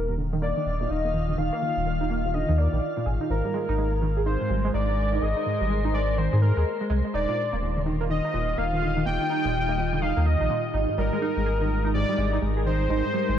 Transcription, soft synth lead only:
Already playing: A#4
0.42 D5
0.90 D#5
1.38 F5
2.34 D#5
2.58 D5
3.30 A#4
4.26 C5
4.74 D5
5.22 D#5
5.94 D5
6.18 C5
6.42 A#4
7.14 D5
8.10 D#5
8.58 F5
9.06 G5
10.02 F5
10.26 D#5
10.98 A#4
11.94 D5
12.66 C5

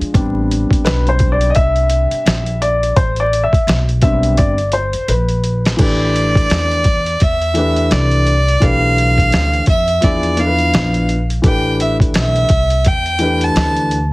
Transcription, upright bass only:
0.00 muted upright bass stroke
0.14 A1
0.70 muted upright bass stroke
0.85 B1
1.56 C2
2.11 muted upright bass stroke
2.26 A#1
2.97 A1
3.53 muted upright bass stroke
3.67 B1
4.39 G1
4.94 muted upright bass stroke
5.08 A#1
5.79 A1
6.50 E2
7.21 E2
7.91 C2
8.62 B1
9.32 D2
9.67 F2
10.04 E2
10.73 A#1
11.44 A1
12.14 B1
12.50 C2
12.86 E2
13.56 D2

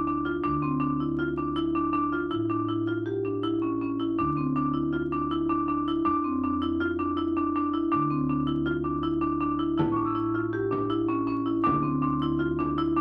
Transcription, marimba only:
0.07 D4
0.25 F4
0.44 D4
0.62 C4
0.80 D4
1.00 E4
1.19 F4
1.38 D4
1.56 E4
1.75 D4
1.93 D4
2.13 F4
2.31 E4
2.50 D4
2.68 E4
2.87 F4
3.06 G4
3.25 D4
3.43 E4
3.62 C#4
3.81 C#4
4.00 E4
4.18 D4
4.37 C4
4.56 D4
4.74 E4
4.93 F4
5.12 D4
5.31 E4
5.49 D4
5.68 D4
5.88 E4
6.05 D4
6.24 C4
6.44 D4
6.62 E4
6.80 F4
6.99 D4
7.17 E4
7.37 D4
7.56 D4
7.74 E4
7.92 D4
8.10 C4
8.29 D4
8.47 E4
8.66 F4
8.84 D4
9.03 E4
9.21 D4
9.41 D4
9.59 E4
9.78 E4
9.96 D4
10.15 E4
10.34 F4
10.53 G4
10.71 D4
10.90 E4
11.08 C#4
11.27 C#4
11.46 E4
11.64 D4
11.83 C4
12.02 D4
12.22 E4
12.39 F4
12.59 D4
12.78 E4
12.96 D4

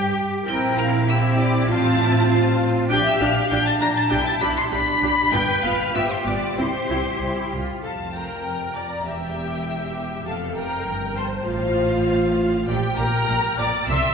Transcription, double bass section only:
Already playing: G2
0.48 A#1
1.69 A1
2.90 A#1
3.20 A#1
3.51 A#1
3.81 A#1
4.11 B1
4.42 B1
4.73 B1
5.03 B1
5.33 G1
5.63 G1
5.94 G1
6.26 G1
6.58 C2
6.90 C2
7.20 C2
7.53 C2
7.83 F1
9.06 E1
10.27 F1
10.87 G1
11.46 A1
12.68 A#1
12.98 A#1
13.28 A#1
13.58 A#1
13.88 C2

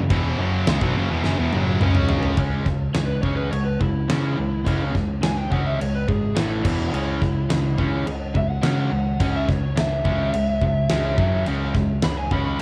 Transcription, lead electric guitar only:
2.94 C#5
3.06 B4
3.21 C#5
3.36 B4
3.50 C#5
3.65 B4
3.80 E4
5.23 G#5
5.37 G5
5.52 F#5
5.66 E5
5.79 C#5
5.95 B4
6.08 G#4
6.38 E4
8.37 E5
8.50 F#5
9.36 E5
9.49 C#5
9.79 E5
12.04 B5
12.18 G#5
12.32 B5
12.46 B5

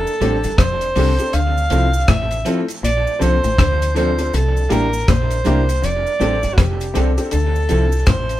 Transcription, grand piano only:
0.21 C4 D4 G4 A4
0.96 C4 D4 G4 A4
1.19 C4 D4 G4 A4
1.70 C4 E4 F4 A4
2.45 C4 E4 F4 A4
3.19 C4 D4 F4 A4
3.95 C4 D4 F4 A4
4.18 C4 D4 F4 A4
4.69 A#3 D4 E4 G4
5.45 A#3 D4 E4 G4
6.20 C4 D4 G4 A4
6.94 C4 D4 G4 A4
7.17 C4 D4 G4 A4
7.70 C4 E4 F4 A4

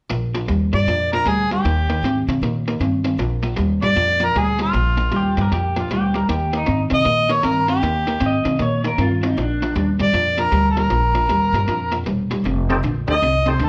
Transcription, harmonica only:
0.75 D5
1.13 A#4
1.28 G#4
1.52 G4
3.84 D5
4.24 A#4
4.38 G#4
4.62 F4
6.94 D#5
7.31 C#5
7.45 A#4
7.69 G4
10.03 D5
10.41 A#4
10.71 A4
10.78 A#4
13.10 D#5
13.49 C5
13.65 A4

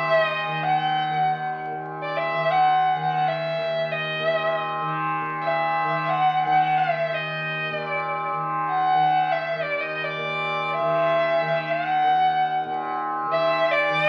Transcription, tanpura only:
Already playing: D#2 A#2 D#3
0.47 D#3
1.10 D#2
1.71 A#2
2.33 D#3
2.94 D#3
3.58 D#2
4.19 A#2
4.81 D#3
5.21 A#2
5.84 D#3
6.45 D#3
7.09 D#2
7.70 A#2
8.31 D#3
8.94 D#3
9.55 D#2
10.18 A#2
10.80 D#3
11.41 D#3
12.03 D#2
12.65 A#2
13.26 D#3
13.89 D#3

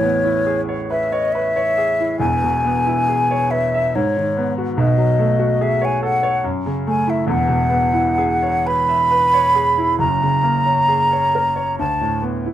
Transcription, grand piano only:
Already playing: A1 A2 E3
0.03 B3
0.25 E4
0.46 G#4
0.69 C#5
0.90 B4
1.12 C#5
1.35 B4
1.56 C#5
1.78 G#4
2.00 E4
2.20 E1 E2
2.43 B2
2.64 B3
2.86 E4
3.08 G#4
3.31 C#5
3.51 B4
3.74 E5
3.95 G#2
4.17 D#3
4.37 B3
4.58 F#4
4.77 B1 B2
4.98 F#3
5.19 A3
5.39 F#4
5.61 G#4
5.82 C#5
6.03 A4
6.23 C#5
6.44 F#2
6.66 C#3
6.87 A3
7.07 E4
7.27 E1 E2
7.49 B2
7.70 B3
7.94 E4
8.18 G#4
8.42 C#5
8.66 B4
8.89 E5
9.11 B4
9.33 C#5
9.55 G#4
9.78 E4
9.99 F#1 F#2
10.23 C#3
10.43 A#3
10.65 C#4
10.88 G#4
11.12 C#5
11.35 A#4
11.56 C#5
11.79 D2
12.01 A2
12.22 B3
12.46 E4

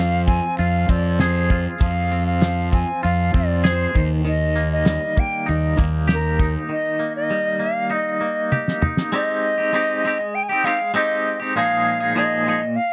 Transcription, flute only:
Already playing: F5
0.26 G#5
0.58 F5
0.90 D5
1.19 C5
1.82 F5
2.26 F5
2.74 G#5
3.04 F5
3.37 D5
3.67 C5
4.28 D#5
4.73 D#5
5.20 G5
5.49 D#5
6.13 A#4
6.72 D#5
7.16 D#5
7.63 F5
7.93 D#5
9.14 D#5
10.35 G5
10.43 G#5
10.49 G5
10.65 F5
10.96 D#5
11.56 F5
12.17 D#5
12.76 F5

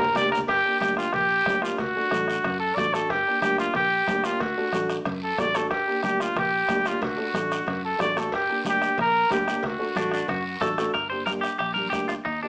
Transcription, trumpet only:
0.00 A#4
0.17 D5
0.32 A#4
0.48 G4
0.81 G4
0.98 F4
1.14 G4
1.62 F4
1.79 F#4
2.60 A4
2.76 D5
2.94 A4
3.11 G4
3.42 G4
3.59 F4
3.76 G4
4.24 F4
4.41 F#4
5.24 A4
5.40 D5
5.56 A4
5.70 G4
6.04 G4
6.21 F4
6.39 G4
6.88 F4
7.04 F#4
7.85 A4
8.01 D5
8.19 A4
8.35 G4
8.69 G4
9.01 A#4
9.33 G4
9.66 F#4

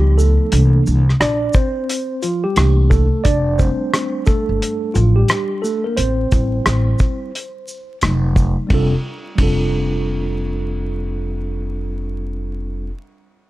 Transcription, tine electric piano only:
Already playing: F3 G3 B3 D#4 G4
0.18 A3 A4
0.52 E3 A#3 D4
1.20 D4 D5
1.55 C4 C5
2.23 F3 F4
2.44 G3 G4
2.56 E3 A3 A#3 D4
2.90 A3 A4
3.24 D4 D5
3.59 G3 A3 C4 D4 C5
4.26 A3 A4
4.94 F3 F4
5.16 G3 G4
5.62 A3 A4
5.84 A#3 A#4
5.97 C4 C5
6.31 G3 C4 E4
8.02 F#3 A3 D#4
8.67 G3 C4 D4
8.73 F4 A4
9.36 G3 C4 D4
9.41 F4 A4

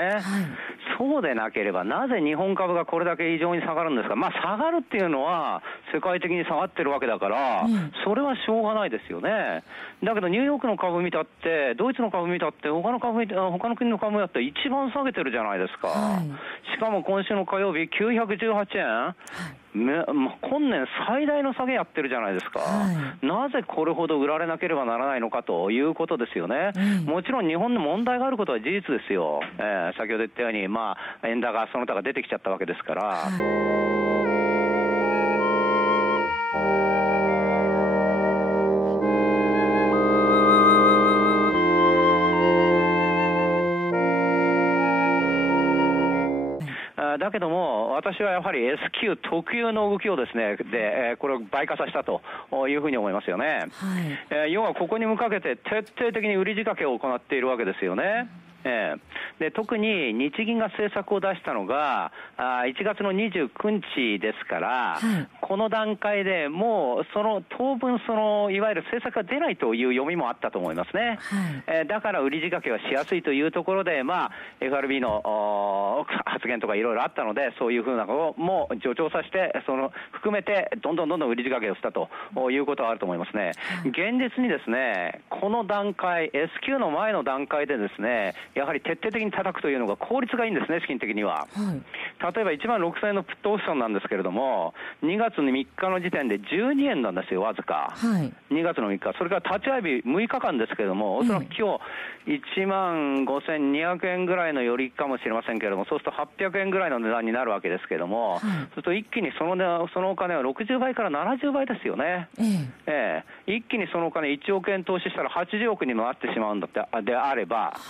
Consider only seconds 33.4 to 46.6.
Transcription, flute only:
Already playing: D#5
34.24 F5
35.02 G#5
35.39 C6
36.17 A#5
36.53 G5
37.28 F5
37.67 D#5
39.00 G#5
39.93 D#6
41.53 C6
42.33 A#5
42.71 A5
43.91 F5
44.77 G#5
45.20 A#5
46.12 F5

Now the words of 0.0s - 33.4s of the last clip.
はい、そうでなければ、なぜ日本株がこれだけ異常に下がるんですか。まあ下がるっていうのは世界的に下がってるわけだから、うん、それはしょうがないですよね。だけどニューヨークの株見たって、ドイツの株見たって、他の株見他の国の株やって一番下げてるじゃないですか。はい、しかも今週の火曜日918円、は いめま今年最大の下げやってるじゃないですか、はい、なぜこれほど売られなければならないのかということですよね、うん、もちろん日本の問題があることは事実ですよ、えー、先ほど言ったように、まあ、円高、その他が出てきちゃったわけですから、